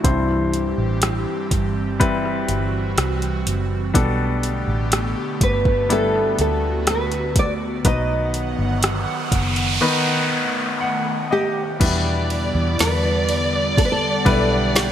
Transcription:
0.00 1.47 G2 medium
0.00 3.91 E3 medium
0.00 1.90 G3 medium
0.00 1.90 C4 medium
0.00 3.43 E4 medium
0.04 0.74 C2 medium
0.04 3.91 G3 medium
0.04 3.91 C4 medium
0.04 1.90 E4 medium
0.04 1.99 G4 medium
0.04 1.91 C5 medium
0.04 kick medium
0.04 closed hi-hat medium
0.54 closed hi-hat medium
0.78 1.24 A1 medium
1.02 cross-stick medium
1.02 closed hi-hat medium
1.51 2.45 G1 medium
1.51 kick medium
1.51 closed hi-hat medium
1.99 3.85 G3 medium
1.99 3.85 C4 medium
1.99 3.85 E4 medium
1.99 3.93 F#4 medium
1.99 3.85 B4 medium
1.99 kick medium
1.99 closed hi-hat medium
2.26 cross-stick soft
2.49 2.94 G1 medium
2.49 closed hi-hat medium
2.97 3.43 C2 medium
2.97 cross-stick medium
2.97 closed hi-hat medium
3.22 closed hi-hat soft
3.46 3.92 F#1 medium
3.46 closed hi-hat medium
3.94 4.64 B1 medium
3.94 5.37 B2 medium
3.94 7.81 D3 medium
3.94 5.79 G3 medium
3.94 7.81 A3 medium
3.94 5.80 B3 medium
3.94 7.81 B3 medium
3.94 5.80 D4 medium
3.94 5.88 G4 medium
3.94 5.80 A4 medium
3.94 kick medium
3.94 closed hi-hat medium
4.43 closed hi-hat medium
4.68 5.13 A1 medium
4.92 cross-stick medium
4.92 closed hi-hat medium
5.41 6.34 G1 medium
5.41 5.87 B4 medium
5.41 kick medium
5.41 closed hi-hat medium
5.65 kick medium
5.89 7.75 G3 medium
5.89 7.75 B3 medium
5.89 7.75 D4 medium
5.89 7.75 E4 medium
5.89 7.83 F#4 medium
5.89 6.40 A4 medium
5.89 closed hi-hat medium
6.16 cross-stick soft
6.39 7.81 D2 medium
6.39 6.90 A4 medium
6.39 closed hi-hat medium
6.87 7.39 B4 medium
6.87 cross-stick medium
6.87 closed hi-hat medium
7.12 closed hi-hat soft
7.36 7.52 D5 medium
7.36 kick medium
7.36 closed hi-hat medium
7.84 8.54 B1 medium
7.84 11.76 D#3 medium
7.84 9.71 F#3 medium
7.84 9.79 B3 medium
7.84 9.71 B3 medium
7.84 9.72 D#4 medium
7.84 9.72 B4 medium
7.84 9.78 D#5 loud
7.84 11.76 F#5 medium
7.84 kick medium
7.84 closed hi-hat medium
7.84 noise sweep medium
8.34 closed hi-hat medium
8.59 9.04 G1 medium
8.83 cross-stick loud
8.83 closed hi-hat medium
9.32 9.78 F#1 medium
9.32 kick medium
9.32 closed hi-hat medium
9.56 closed hi-hat soft
9.81 11.70 D#3 medium
9.81 11.78 A3 medium
9.81 11.70 B3 medium
9.81 11.71 D#4 medium
9.81 11.71 B4 medium
10.80 11.27 F#5 medium
11.31 12.80 G4 loud
11.31 11.77 D#5 medium
11.79 12.51 E2 medium
11.79 13.24 B2 medium
11.79 14.91 D3 medium
11.79 14.91 G3 medium
11.79 13.67 G3 medium
11.79 14.91 B3 medium
11.79 13.67 D4 medium
11.79 13.74 E4 medium
11.79 13.67 E4 medium
11.79 13.67 B4 medium
11.79 14.91 D5 medium
11.79 kick medium
11.79 crash medium
11.79 ride medium
12.30 ride medium
12.55 12.78 E2 loud
12.79 14.22 E2 medium
12.79 13.78 B4 loud
12.79 snare medium
12.79 ride medium
13.29 ride medium
13.77 13.84 A4 medium
13.77 14.91 F#5 medium
13.77 kick medium
13.77 ride medium
13.85 13.91 B4 medium
13.92 14.71 A4 medium
14.25 14.91 B1 medium
14.25 14.91 G3 medium
14.25 14.91 D4 medium
14.25 14.91 E4 medium
14.25 14.91 B4 medium
14.25 kick medium
14.25 ride medium
14.75 14.88 G4 medium
14.75 snare loud
14.75 ride medium

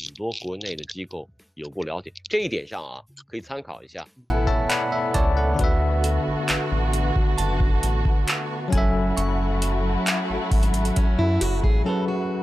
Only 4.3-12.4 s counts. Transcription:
4.30 4.65 A1 loud
4.30 4.63 B2 medium
4.30 8.68 A3 medium
4.30 4.65 B3 medium
4.30 8.68 B3 medium
4.30 5.33 E4 medium
4.30 5.55 E4 medium
4.30 4.46 A4 medium
4.30 4.46 F#5 medium
4.30 5.61 G#5 medium
4.30 4.47 A5 medium
4.30 4.70 B5 medium
4.47 4.69 C#5 medium
4.47 4.68 E5 medium
4.47 4.68 A5 medium
4.47 kick medium
4.70 5.12 D5 medium
4.70 4.90 F#5 medium
4.70 5.12 B5 medium
4.70 clap loud
4.70 closed hi-hat medium
4.92 5.13 E5 medium
5.14 5.54 C#2 loud
5.14 5.36 C#5 medium
5.14 5.56 D5 medium
5.14 5.36 A5 medium
5.14 kick medium
5.14 closed hi-hat medium
5.37 5.80 A4 medium
5.37 5.79 F#5 medium
5.54 8.66 D3 medium
5.54 8.67 D4 medium
5.59 6.19 D2 loud
5.59 8.69 D3 medium
5.59 8.68 F#4 medium
5.59 8.70 F#4 medium
5.59 8.70 B4 medium
5.59 kick loud
5.59 closed hi-hat medium
5.64 8.71 E5 medium
6.04 closed hi-hat medium
6.27 6.36 A1 medium
6.49 6.58 A1 medium
6.49 clap loud
6.49 closed hi-hat medium
6.72 7.11 A1 medium
6.93 closed hi-hat medium
7.16 kick medium
7.38 7.78 F#1 medium
7.38 9.13 A5 medium
7.38 closed hi-hat medium
7.60 kick medium
7.83 8.03 A1 loud
7.83 closed hi-hat medium
8.05 kick medium
8.28 clap loud
8.28 closed hi-hat medium
8.68 11.80 F#3 medium
8.68 11.81 C#4 medium
8.72 9.12 F#1 loud
8.72 12.42 F#3 medium
8.72 12.42 A3 medium
8.72 12.42 E4 medium
8.72 12.42 F#4 medium
8.72 11.83 A4 medium
8.72 11.82 G#5 medium
8.72 kick loud
8.72 closed hi-hat medium
8.78 11.84 E5 medium
9.17 9.97 F#1 loud
9.17 11.32 C#6 medium
9.17 closed hi-hat medium
9.62 closed hi-hat medium
10.07 clap loud
10.07 closed hi-hat medium
10.29 10.38 G#1 soft
10.51 10.91 G#1 medium
10.51 kick loud
10.51 closed hi-hat medium
10.51 open hi-hat medium
10.63 closed hi-hat medium
10.74 closed hi-hat medium
10.85 closed hi-hat medium
10.96 11.18 C#4 medium
10.96 kick loud
10.96 closed hi-hat medium
11.19 11.39 F#2 loud
11.19 11.41 E4 medium
11.41 11.61 F#1 loud
11.41 11.62 F#4 medium
11.41 closed hi-hat medium
11.64 11.84 A1 medium
11.64 11.85 G#4 medium
11.64 kick medium
11.84 12.42 F#3 medium
11.84 12.42 C#4 medium
11.84 12.42 G#4 medium
11.84 12.07 A4 medium
11.84 12.42 A4 medium
11.89 12.42 B4 medium
12.08 12.42 F#4 medium

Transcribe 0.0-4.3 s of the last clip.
多国内的机构有过了解。这一点上啊，可以参考一下